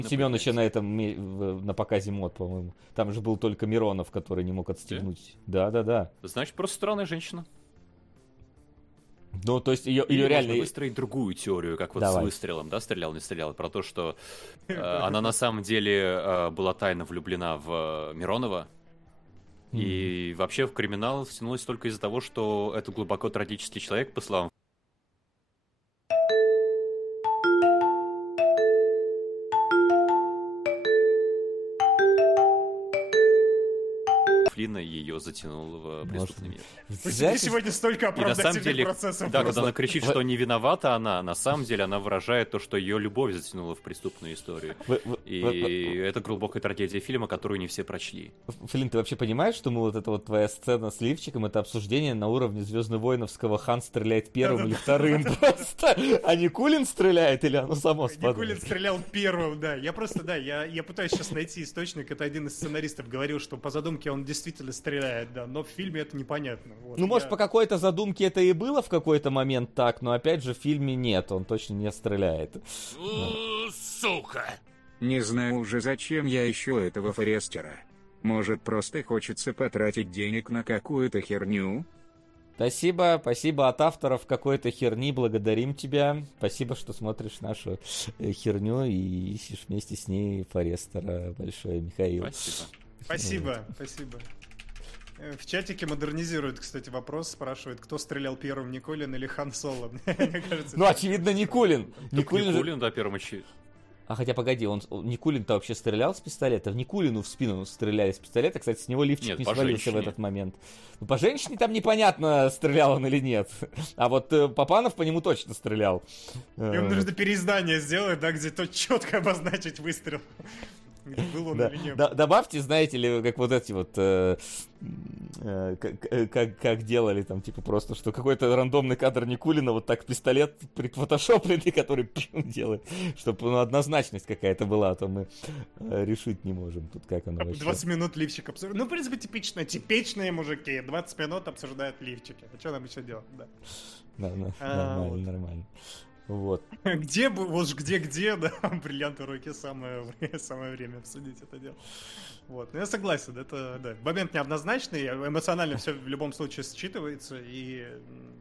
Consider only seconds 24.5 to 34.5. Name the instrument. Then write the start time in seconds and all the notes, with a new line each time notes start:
marimba
26.10 E5
26.29 A4
27.24 A5
27.44 F4
27.62 F5
27.81 A5
28.38 E5
28.58 A4
29.52 A5
29.71 F4
29.90 F5
30.09 A5
30.66 D5
30.85 A4
31.80 G5
31.99 G4
32.18 E5
32.37 G5
32.93 D5
33.13 A4
34.07 G5
34.27 G4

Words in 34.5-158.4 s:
Флина, ее затянул в преступный мир. Знаете, сегодня столько И на самом оправдательных деле, процессов. да, просто. когда она кричит, что не виновата она, на самом деле она выражает то, что ее любовь затянула в преступную историю. вы- вы- И вы- это глубокая трагедия фильма, которую не все прочли. Флинн, ты вообще понимаешь, что мы вот эта вот твоя сцена с лифчиком, это обсуждение на уровне Звездно-воиновского Хан стреляет первым или вторым просто, а не Кулин стреляет или оно само Никулин спадает? стрелял первым, да. Я просто, да, я, я пытаюсь сейчас найти источник. Это один из сценаристов говорил, что по задумке он действительно стреляет, да, но в фильме это непонятно. Вот, Ну, может, я- по какой-то задумке это и было в какой-то момент так, но опять же в фильме нет, он точно не стреляет. Не знаю уже зачем я ищу этого Форестера. Может просто хочется потратить денег на какую-то херню? Спасибо, спасибо от авторов какой-то херни, благодарим тебя. Спасибо, что смотришь нашу э, херню и ищешь вместе с ней Форестера. Большое, Михаил. Спасибо. Спасибо, спасибо. Э, В чатике модернизируют, кстати, вопрос, спрашивает, кто стрелял первым, Николин или Хан Соло. Ну, очевидно, Никулин. Никулин, Никулин же... Никулин да, первым очи- А хотя, погоди, он, Никулин-то вообще стрелял с пистолета? В Никулину в спину стреляли с пистолета. Кстати, с него лифчик Нет, не свалился в женщине. этот момент. Ну, по женщине там непонятно, стрелял он или нет. А вот э, Папанов по нему точно стрелял. Э, Им нужно переиздание сделать, да, где то четко обозначить выстрел. Был он Да. или не был. Да- добавьте, знаете ли, как вот эти вот, э, э, как, э, как, как делали там, типа просто, что какой-то рандомный кадр Никулина, вот так пистолет прифотошопленный, который пью делает, чтобы ну, однозначность какая-то была, а то мы э, решить не можем тут, как оно вообще. 20 минут лифчик обсуждают. Ну, в принципе, типично. Типичные мужики. 20 минут обсуждают лифчики. А что нам еще делать? Да. Да, да, А, нормально, вот. нормально. Вот. Где бы, вот ж где-где, да, бриллианты в руке, самое, самое время обсудить это дело. Вот, ну я согласен, это, да, момент неоднозначный, эмоционально все в любом случае считывается, и